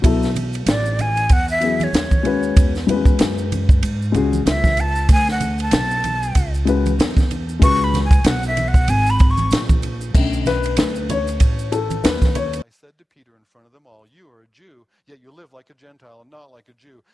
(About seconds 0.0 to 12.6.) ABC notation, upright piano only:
X:1
M:4/4
L:1/8
Q:"Swing 16ths" 1/4=95
K:Bdor
V:1 name="Upright piano"
[F,B,EA] z4 [F,B,EG] z [G,CFB] | z [=G,^G,CFB]3 z [G,CFG] z2 | z4 z [G,CFB] z2 | [G,CFB] z6 z |
z B2 c2 A B c |]
V:2 name="Upright piano"
z8 | z8 | z8 | z8 |
[D,A,C]8 |]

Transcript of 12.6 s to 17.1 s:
I said to Peter in front of them all, You are a Jew, yet you live like a Gentile and not like a Jew.